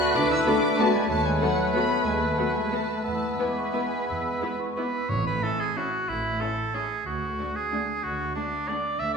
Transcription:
0.00 1.06 A3 medium
0.00 0.15 F#4 loud
0.00 1.06 B4 medium
0.00 0.15 D5 loud
0.00 0.15 F#6 loud
0.00 0.84 F#6 loud
0.15 0.41 D2 medium
0.15 0.31 D4 loud
0.15 0.80 B4 medium
0.15 0.31 D6 loud
0.31 0.47 E4 loud
0.31 0.47 E6 loud
0.46 0.58 A3 medium
0.46 0.55 B3 medium
0.46 0.79 D4 loud
0.46 0.58 F#4 medium
0.46 0.55 F#4 medium
0.46 0.54 A4 medium
0.46 0.54 B4 medium
0.46 0.78 D6 loud
0.78 0.90 A3 medium
0.78 0.95 A3 medium
0.78 0.87 B3 medium
0.78 0.90 F#4 medium
0.78 0.87 F#4 medium
0.78 0.87 A4 medium
0.78 0.87 B4 medium
0.78 1.11 D5 medium
0.78 0.95 A5 loud
0.93 1.00 G#3 medium
0.93 1.09 G#5 loud
1.09 1.35 D#2 medium
1.09 1.24 A3 loud
1.09 3.00 A3 medium
1.09 3.01 B4 medium
1.09 2.04 C#5 medium
1.09 1.24 A5 loud
1.09 3.01 F#6 medium
1.24 1.41 G#3 medium
1.24 1.41 G#5 loud
1.41 1.74 F#3 medium
1.41 1.53 A3 medium
1.41 1.49 B3 medium
1.41 1.50 F#4 medium
1.41 1.49 A4 medium
1.41 1.52 B4 medium
1.41 1.49 B4 medium
1.41 1.73 F#5 loud
1.72 1.85 A3 medium
1.72 2.05 B3 medium
1.72 1.83 B3 medium
1.72 1.83 F#4 medium
1.72 1.81 A4 medium
1.72 1.81 B4 medium
1.72 1.85 B4 medium
1.72 2.04 B5 loud
2.04 2.31 D#2 medium
2.04 2.21 G#3 medium
2.04 2.75 B4 medium
2.04 2.20 G#5 loud
2.19 2.27 A3 medium
2.19 2.37 A5 medium
2.36 2.54 F#3 medium
2.36 2.49 A3 medium
2.36 2.46 B3 soft
2.36 2.47 F#4 medium
2.36 2.45 A4 medium
2.36 2.49 B4 medium
2.36 2.45 B4 soft
2.36 2.53 F#5 medium
2.53 2.72 G#3 medium
2.53 2.71 G#5 medium
2.69 3.03 A3 medium
2.69 2.84 A3 soft
2.69 2.80 B3 soft
2.69 2.80 F#4 soft
2.69 2.80 A4 medium
2.69 2.83 B4 medium
2.69 2.79 B4 soft
2.69 3.03 A5 medium
3.04 3.33 E2 medium
3.04 3.38 A3 medium
3.04 4.90 B3 medium
3.04 4.59 B4 medium
3.04 4.90 E5 medium
3.04 3.38 A5 medium
3.04 3.35 E6 medium
3.38 4.74 G#3 medium
3.38 3.51 B3 medium
3.38 3.47 B3 soft
3.38 3.47 E4 soft
3.38 3.52 B4 medium
3.38 3.47 B4 soft
3.38 4.77 G#5 medium
3.38 3.55 D6 medium
3.58 3.75 C#6 medium
3.73 3.81 B3 soft
3.73 3.86 B3 soft
3.73 3.81 E4 soft
3.73 3.82 B4 soft
3.73 3.87 B4 medium
3.73 4.08 B5 medium
4.08 4.36 E2 medium
4.08 4.41 E6 medium
4.41 4.50 B3 soft
4.41 4.55 B3 soft
4.41 4.50 E4 soft
4.41 4.49 B4 soft
4.41 4.54 B4 soft
4.41 4.60 B5 medium
4.61 4.78 C#6 medium
4.76 4.86 B3 soft
4.76 4.90 B3 medium
4.76 4.86 E4 soft
4.76 5.11 B4 medium
4.76 4.85 B4 soft
4.76 4.89 B4 soft
4.76 4.94 D6 medium
4.95 5.10 E6 medium
5.09 5.37 A1 medium
5.09 5.56 A2 medium
5.09 5.37 A2 medium
5.09 5.25 C#5 medium
5.27 5.45 B4 medium
5.43 5.51 C#4 soft
5.43 5.51 E4 soft
5.43 5.62 A4 medium
5.43 5.51 E5 medium
5.60 5.78 G#4 medium
5.77 5.85 C#4 soft
5.77 5.85 E4 soft
5.77 6.10 F#4 medium
5.77 5.85 E5 medium
6.09 6.35 A1 medium
6.09 6.36 A2 medium
6.09 6.42 E4 medium
6.41 6.50 C#4 soft
6.41 6.49 E4 soft
6.41 6.76 A4 medium
6.41 6.49 E5 soft
6.74 6.82 C#4 soft
6.74 6.83 E4 soft
6.74 7.05 G#4 medium
6.74 6.82 E5 medium
7.06 7.33 D2 medium
7.06 7.57 F#4 medium
7.38 7.47 A3 soft
7.38 7.47 D4 soft
7.38 7.46 F#5 soft
7.56 8.05 G#4 medium
7.71 7.80 A3 soft
7.71 7.79 D4 soft
7.71 7.80 F#5 medium
8.03 8.29 D2 medium
8.03 8.30 D2 medium
8.03 8.34 F#4 medium
8.34 8.44 A3 soft
8.34 8.70 D4 medium
8.34 8.44 D4 soft
8.34 8.42 F#5 soft
8.68 8.77 A3 soft
8.68 8.78 D4 soft
8.68 9.01 D5 medium
8.68 8.77 F#5 medium
8.99 9.16 D2 medium
8.99 9.14 E5 medium

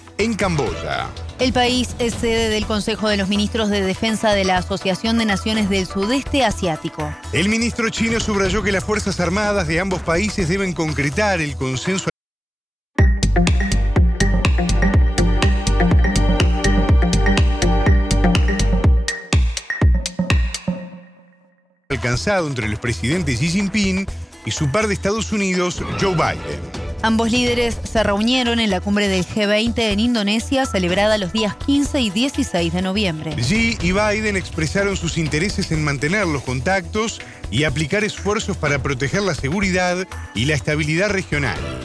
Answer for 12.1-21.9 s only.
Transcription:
12.98 13.03 G3 medium
12.98 18.84 D4 medium
12.98 kick loud
12.98 claves medium
13.15 18.84 A#4 medium
13.23 13.41 G1 loud
13.23 closed hi-hat medium
13.30 18.84 G4 medium
13.36 13.42 F3 loud
13.47 finger snap medium
13.47 kick loud
13.60 13.64 G3 medium
13.60 claves medium
13.65 18.84 G5 medium
13.72 13.90 G1 medium
13.72 closed hi-hat medium
13.96 14.03 F3 loud
13.96 kick loud
14.20 14.39 G1 loud
14.20 14.25 G3 medium
14.20 closed hi-hat medium
14.20 claves medium
14.34 high conga medium
14.45 finger snap medium
14.45 kick loud
14.58 14.64 F3 loud
14.69 14.88 G1 medium
14.69 closed hi-hat medium
14.82 14.86 G3 medium
14.82 high conga medium
14.82 claves medium
14.94 kick loud
15.18 15.36 G1 loud
15.18 15.24 F3 loud
15.18 closed hi-hat medium
15.42 15.47 G3 medium
15.42 finger snap loud
15.42 kick loud
15.42 claves medium
15.67 15.85 G1 medium
15.67 closed hi-hat medium
15.80 15.85 F3 loud
15.91 kick loud
16.04 16.08 G3 medium
16.04 high conga medium
16.04 claves medium
16.16 16.34 G1 loud
16.16 closed hi-hat medium
16.29 high conga medium
16.40 16.47 F3 loud
16.40 finger snap medium
16.40 kick loud
16.64 16.83 G1 medium
16.64 16.69 G3 medium
16.64 closed hi-hat medium
16.64 claves medium
16.77 high conga medium
16.89 kick loud
17.02 17.08 F3 loud
17.13 17.32 G1 loud
17.13 closed hi-hat medium
17.26 17.30 G3 medium
17.26 claves medium
17.37 finger snap medium
17.37 kick loud
17.62 17.80 G1 medium
17.62 17.68 F3 loud
17.62 closed hi-hat medium
17.86 17.91 G3 medium
17.86 kick loud
17.86 claves medium
18.11 18.29 G1 loud
18.11 closed hi-hat medium
18.24 18.29 F3 loud
18.24 high conga medium
18.35 finger snap medium
18.35 kick loud
18.48 18.52 G3 medium
18.48 claves medium
18.59 18.78 G1 medium
18.59 closed hi-hat medium
18.73 high conga medium
18.84 kick loud
19.08 closed hi-hat loud
19.08 claves medium
19.33 finger snap medium
19.33 kick loud
19.57 closed hi-hat medium
19.70 claves medium
19.81 kick loud
19.94 high conga medium
20.06 closed hi-hat medium
20.19 high conga medium
20.30 finger snap medium
20.30 kick loud
20.30 claves medium
20.54 closed hi-hat medium
20.68 high conga medium

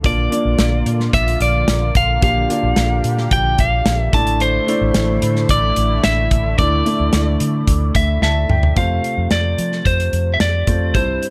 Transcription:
0.03 0.27 A#1 loud
0.03 4.09 D3 medium
0.03 0.27 A#3 medium
0.03 4.09 A#3 medium
0.03 0.27 D4 medium
0.03 2.20 F4 medium
0.03 0.28 F4 medium
0.03 0.28 D5 medium
0.03 1.10 D5 medium
0.03 kick loud
0.03 closed hi-hat medium
0.30 1.24 A#3 medium
0.30 1.24 D4 medium
0.30 1.25 F4 medium
0.30 1.25 D5 medium
0.30 closed hi-hat medium
0.45 0.56 A#1 medium
0.59 0.81 A#1 medium
0.59 snare loud
0.59 closed hi-hat medium
0.86 1.08 A#2 loud
0.86 closed hi-hat medium
1.00 snare soft
1.13 1.36 A#1 loud
1.13 1.42 E5 medium
1.13 kick medium
1.13 closed hi-hat medium
1.28 closed hi-hat medium
1.40 1.63 A#1 medium
1.40 1.96 D5 medium
1.40 closed hi-hat medium
1.68 1.90 A#1 medium
1.68 snare loud
1.68 closed hi-hat medium
1.95 2.17 A#1 medium
1.95 2.22 F5 medium
1.95 kick medium
1.95 closed hi-hat medium
2.21 2.45 A#1 medium
2.21 2.45 A#3 medium
2.21 2.45 D4 medium
2.21 2.46 F4 medium
2.21 4.11 G4 medium
2.21 2.46 G4 medium
2.21 3.35 F5 medium
2.21 kick loud
2.21 closed hi-hat medium
2.49 3.42 A#3 medium
2.49 3.43 D4 medium
2.49 3.43 F4 medium
2.49 3.43 D5 medium
2.49 closed hi-hat medium
2.63 2.74 A#1 medium
2.76 2.99 A#1 loud
2.76 snare medium
2.76 closed hi-hat medium
3.04 3.26 A#2 medium
3.04 closed hi-hat medium
3.18 snare soft
3.31 3.54 A#1 loud
3.31 3.60 G5 loud
3.31 kick medium
3.31 closed hi-hat medium
3.58 3.81 A#1 medium
3.58 4.00 F5 medium
3.58 kick medium
3.58 closed hi-hat medium
3.86 4.08 A#1 medium
3.86 snare loud
3.86 closed hi-hat medium
4.00 4.15 E5 medium
4.12 4.58 A1 medium
4.12 8.73 D3 medium
4.12 4.59 A3 medium
4.12 8.73 A3 medium
4.12 4.60 D4 medium
4.12 8.73 E4 medium
4.12 4.60 E4 medium
4.12 4.60 D5 medium
4.12 4.42 A5 loud
4.12 kick loud
4.12 closed hi-hat medium
4.27 closed hi-hat medium
4.40 5.53 C5 medium
4.40 closed hi-hat medium
4.67 5.60 A3 medium
4.67 5.61 D4 medium
4.67 5.61 E4 medium
4.67 5.61 D5 medium
4.67 closed hi-hat medium
4.81 4.92 A1 medium
4.94 5.17 A1 loud
4.94 snare loud
4.94 closed hi-hat medium
5.22 5.45 A2 medium
5.22 closed hi-hat medium
5.36 snare soft
5.49 5.72 A1 loud
5.49 6.04 D5 medium
5.49 kick medium
5.49 closed hi-hat medium
5.76 5.99 A1 loud
5.76 closed hi-hat medium
6.04 6.26 A1 medium
6.04 6.58 E5 medium
6.04 snare loud
6.04 closed hi-hat medium
6.31 6.54 A1 medium
6.31 kick medium
6.31 closed hi-hat medium
6.58 6.81 D2 medium
6.58 7.36 A2 medium
6.58 6.81 A3 medium
6.58 6.82 D4 medium
6.58 6.82 E4 medium
6.58 8.18 D5 medium
6.58 6.82 D5 medium
6.58 kick loud
6.58 closed hi-hat medium
6.85 7.78 A3 medium
6.85 7.79 D4 medium
6.85 7.79 E4 medium
6.85 7.79 D5 medium
6.85 closed hi-hat medium
7.00 7.11 D2 medium
7.13 7.35 D2 medium
7.13 snare medium
7.13 closed hi-hat medium
7.40 7.63 D3 medium
7.40 closed hi-hat medium
7.67 7.90 D2 medium
7.67 kick medium
7.67 closed hi-hat medium
7.95 8.17 D2 medium
7.95 8.22 E5 medium
7.95 kick medium
7.95 closed hi-hat medium
8.22 8.44 D2 loud
8.22 8.77 E5 medium
8.22 8.47 A5 medium
8.22 snare medium
8.49 8.72 D2 medium
8.49 8.75 G5 medium
8.49 mid tom medium
8.63 floor tom medium
8.76 8.99 F2 medium
8.76 9.54 C3 medium
8.76 9.69 A3 medium
8.76 9.69 C4 medium
8.76 9.70 F4 medium
8.76 9.70 C5 medium
8.76 9.31 F5 medium
8.76 kick medium
8.76 closed hi-hat medium
9.04 closed hi-hat medium
9.17 9.29 F2 medium
9.31 9.53 F2 medium
9.31 9.88 D5 medium
9.31 snare medium
9.31 closed hi-hat medium
9.58 9.81 F3 medium
9.58 closed hi-hat medium
9.72 snare soft
9.86 10.08 F2 medium
9.86 10.35 C5 medium
9.86 kick medium
9.86 closed hi-hat medium
10.00 closed hi-hat medium
10.13 10.35 F2 medium
10.13 closed hi-hat medium
10.34 10.40 E5 soft
10.40 10.62 F2 medium
10.40 10.97 D5 medium
10.40 snare loud
10.40 closed hi-hat medium
10.67 10.95 F2 medium
10.67 10.91 A3 medium
10.67 10.91 C4 soft
10.67 10.91 F4 medium
10.67 10.92 C5 medium
10.67 kick medium
10.67 closed hi-hat medium
10.94 11.17 C2 medium
10.94 11.30 G2 soft
10.94 11.30 G3 medium
10.94 11.30 C4 medium
10.94 11.30 E4 medium
10.94 11.30 C5 medium
10.94 kick loud
10.94 closed hi-hat medium
11.23 closed hi-hat medium

